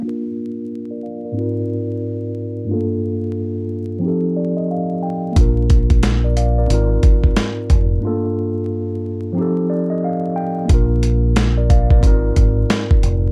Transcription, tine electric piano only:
0.00 A#3 D4
0.05 F4 A#4
0.91 A#4 D5
1.03 D5 F5
1.25 A#4 D5
1.32 G#2 C4
1.36 D#4 F4
1.41 A#4
2.65 G2 A3
2.69 D4 F4
2.73 A#3 A4
3.99 F3 C4
4.03 D#4 G4
4.08 A4
4.36 D5
4.57 D#5
4.71 F5
5.03 G5
5.32 A#3 D4
5.38 F4 A#4
6.24 A#4 D5
6.37 D5 F5
6.58 A#4 D5
6.65 G#2 C4
6.70 D#4 F4
6.74 A#4
7.98 G2 A3
8.02 D4 F4
8.07 A#3 A4
9.32 F3 C4
9.37 D#4 G4
9.41 A4
9.70 D5
9.90 D#5
10.04 F5
10.36 G5
10.65 A#3 D4
10.71 F4 A#4
11.57 A#4 D5
11.70 D5 F5
11.91 A#4 D5
11.98 G#2 C4
12.03 D#4 F4
12.07 A#4

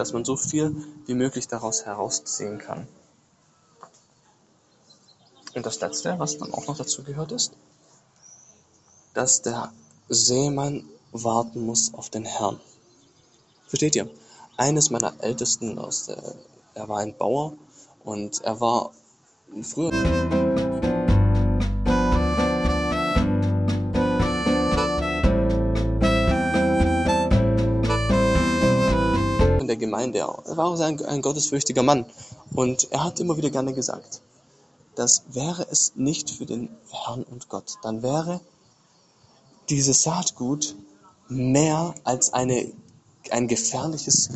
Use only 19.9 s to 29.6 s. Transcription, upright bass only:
Already playing: A1
20.05 E2
20.56 A1
21.09 G1
22.12 D2
22.64 D2
23.16 G1
24.20 D2
24.72 D2
25.24 A1
26.28 E2
26.80 E2
27.31 A1
28.35 E2
28.61 B1
28.88 A1
29.13 G1
29.39 F1

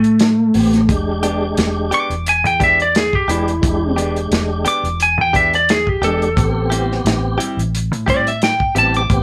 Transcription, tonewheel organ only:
0.54 B3 C4 G4
0.88 G#3 D4 G4
3.28 G#3 D4 G4
3.62 G#3 D4 G4
6.02 G#3 D4 G4
6.36 B3 C4 G4
8.75 B3 C4 G4
9.10 B3 C4 G4

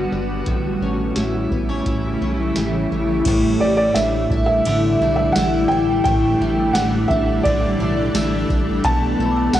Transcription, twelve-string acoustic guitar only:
Already playing: G3 B3 D4 F#4
0.12 D4
0.47 A2
0.82 C#4
1.17 E4
1.52 B3
1.69 C#4
1.86 E4
2.22 C#4
2.57 G3
2.92 C#4
3.27 A2
3.62 G3
3.97 D4
4.32 E4
4.67 D3
5.02 D4
5.37 E4
5.71 D4
6.06 A2
6.42 G3
6.76 D4
7.11 E4
7.46 D3
7.80 D4
8.15 E4
8.50 D4
8.85 B2
9.20 A3
9.55 D4

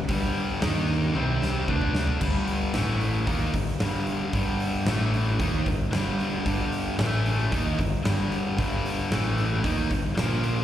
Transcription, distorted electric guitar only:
0.08 G2 D3 G3
0.61 D#3 A#3 D#4
1.14 C3 G3 C4
1.68 D3 A3 D4
2.20 G2 D3 G3
2.74 A2 E3 A3
3.27 D#3 A#3 D#4
3.55 G2 D3
3.80 G2 D3 G3
4.33 G2 D3 G3
4.87 A2 E3 A3
5.40 D#3 A#3 D#4
5.67 G2 D3
5.93 G2 D3 G3
6.46 G2 D3 G3
6.99 A2 E3 A3
7.52 D#3 A#3 D#4
7.79 G2 D3
8.05 G2 D3 G3
8.58 G2 D3 G3
9.11 A2 E3 A3
9.64 D#3 A#3 D#4
9.92 G2 D3
10.17 A#2 F3 A#3

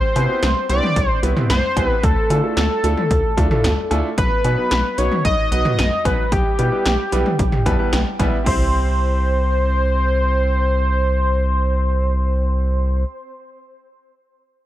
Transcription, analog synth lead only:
Already playing: C5
0.69 D5
1.50 C5
1.86 B4
2.03 A4
2.57 A4
4.18 B4
4.98 C#5
5.25 D#5
5.52 D#5
6.05 B4
6.32 G4
8.46 C5

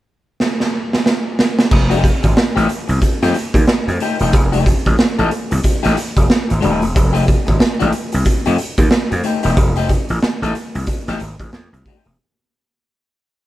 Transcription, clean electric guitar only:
1.71 muted clean electric guitar stroke
1.90 A3 D#4 G4
2.04 muted clean electric guitar stroke
2.23 muted clean electric guitar stroke
2.37 muted clean electric guitar stroke
2.56 A3 D#4 G4
2.69 muted clean electric guitar stroke
2.88 muted clean electric guitar stroke
3.02 muted clean electric guitar stroke
3.23 A3 D#4 G4
3.36 muted clean electric guitar stroke
3.56 muted clean electric guitar stroke
3.70 muted clean electric guitar stroke
3.88 muted clean electric guitar stroke
4.01 A3 D#4 G4
4.21 A3 D#4 G4
4.34 muted clean electric guitar stroke
4.52 A3 D#4 G4
4.66 muted clean electric guitar stroke
4.87 muted clean electric guitar stroke
5.00 muted clean electric guitar stroke
5.19 A3 D#4 A4
5.31 muted clean electric guitar stroke
5.51 muted clean electric guitar stroke
5.64 muted clean electric guitar stroke
5.83 A3 D#4 G4
5.98 muted clean electric guitar stroke
6.17 muted clean electric guitar stroke
6.49 muted clean electric guitar stroke
6.61 A3 D#4 G4
6.81 muted clean electric guitar stroke
6.94 muted clean electric guitar stroke
7.13 A3 D#4 G4
7.26 muted clean electric guitar stroke
7.47 muted clean electric guitar stroke
7.59 muted clean electric guitar stroke
7.79 A3 D#4 G4
7.92 muted clean electric guitar stroke
8.13 muted clean electric guitar stroke
8.26 muted clean electric guitar stroke
8.46 A3 D#4 G4
8.58 muted clean electric guitar stroke
8.79 muted clean electric guitar stroke
8.91 muted clean electric guitar stroke
9.11 muted clean electric guitar stroke
9.24 A3 D#4 G4
9.43 A3 D#4 G4
9.57 muted clean electric guitar stroke
9.77 A3 D#4 G4
9.90 muted clean electric guitar stroke
10.10 muted clean electric guitar stroke
10.23 muted clean electric guitar stroke
10.43 A3 D#4 A4
10.55 muted clean electric guitar stroke
10.75 muted clean electric guitar stroke
10.89 muted clean electric guitar stroke
11.09 A3 D#4 G4
11.22 muted clean electric guitar stroke
11.42 muted clean electric guitar stroke
11.74 muted clean electric guitar stroke
11.87 A3 D#4 G4
12.06 muted clean electric guitar stroke

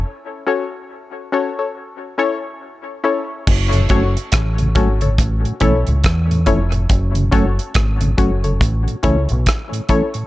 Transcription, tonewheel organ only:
3.73 F#2 C#3
3.90 F#3 A3 C#4
4.60 F#2 C#3
4.76 F#3 A3 C#4
5.02 F#2 C#3
5.44 A2
5.61 E3 A3 C#4
5.87 A2
6.30 A2
6.47 E3 A3 C#4
6.73 A2
7.16 F#2 C#3
7.33 F#3 A3 C#4
8.01 F#2 C#3
8.18 F#3 A3 C#4
8.45 F#2 C#3
8.88 A2
9.03 E3 A3 C#4
9.30 A2
9.72 A2
9.89 E3 A3 C#4
10.15 A2

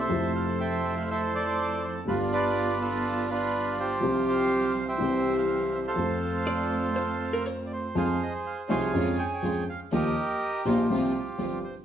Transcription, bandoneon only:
0.00 A4 C5 E5
0.35 F5
0.60 C5 E5 G5
0.97 F5
1.11 A4 C5 E5
1.35 A4 D5
1.83 C5
2.08 D4 F4 B4
2.33 F4 B4 D5
2.82 D4 F4 A4
3.31 D4 F4 B4
3.80 F4 G4 C5
4.28 C5 F5
4.88 C5 E5 G5
5.38 C5 F5
5.75 E5
5.87 A4 C5 F5
7.66 D5
7.73 C5
7.97 G#4 C5 F5
8.23 D#5
8.47 F5
8.70 G#4 C#5 F5
9.19 G5
9.26 G#5
9.34 G5
9.70 F5
9.94 G4 A#4 D#5
10.66 F4 G4 C5
11.64 C5

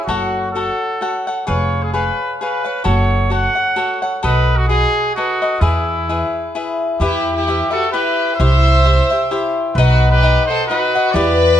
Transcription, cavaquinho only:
0.08 F#4 A4 C#5 F#5
0.55 F#4 A4 C#5 F#5
1.01 F#4 A4 C#5 F#5
1.27 A4 C#5 F#5
1.47 G#4 B4 C#5 F5
1.94 G#4 B4 C#5 F5
2.41 G#4 B4 C#5 F5
2.64 B4 C#5 F5
2.84 F#4 A4 C#5 F#5
3.30 F#4 A4 C#5 F#5
3.55 A4 C#5 F#5
3.76 F#4 A4 C#5 F#5
4.02 A4 C#5 F#5
4.23 F#4 A4 B4 D#5
4.69 F#4 B4 D#5
5.16 F#4 A4 B4 D#5
5.42 A4 B4 D#5
5.61 E4 G#4 B4 E5
6.09 E4 G#4 B4 E5
6.55 E4 G#4 B4 E5
7.01 E4 G4 B4 E5
7.48 E4 G4 B4 E5
7.71 G4 B4 E5
7.94 E4 G4 B4 E5
8.40 E4 G4 C5 E5
8.86 E4 G4 C5 E5
9.10 G4 C5 E5
9.31 E4 G4 C5 E5
9.78 D#4 B4 D#5 F#5
10.22 D#4 B4 D#5 F#5
10.50 B4 D#5 F#5
10.70 D#4 B4 D#5 F#5
10.95 B4 D#5 F#5
11.15 E4 G4 B4 D5

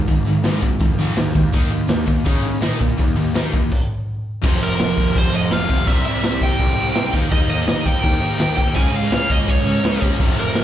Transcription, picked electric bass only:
0.08 G#1
0.26 G#1
0.45 G#1
0.62 G#1
0.80 F2
1.17 D#2
1.35 D#2
1.54 D#2
1.71 D#2
1.89 D#2
2.08 D#2
2.26 C#3
2.62 A#2
2.81 A#2
2.99 D#2
3.17 D#2
3.34 D#2
3.54 D#2
4.44 F1
4.62 F1
4.81 F1
4.98 F1
5.16 F1
5.33 F1
5.52 F1
5.70 F1
5.87 C2
6.06 C2
6.24 C2
6.42 C2
6.59 C2
6.77 C2
6.95 C2
7.14 D#2
7.32 D#2
7.49 D#2
7.68 D#2
7.86 D#2
8.04 D#2
8.21 D#2
8.39 D#2
8.58 D#2
8.76 C#2
8.93 C#2
9.11 C#2
9.30 C#2
9.48 C#2
9.66 C#2
9.83 C#2
10.02 C#2
10.20 F1
10.37 F1
10.56 F1

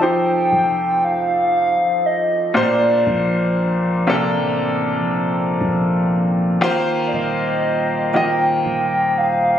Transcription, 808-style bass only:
Already playing: F1
0.52 F1
3.07 A#1
4.34 A1
4.98 A#1
5.61 A#1
7.13 D#1
8.66 D#1

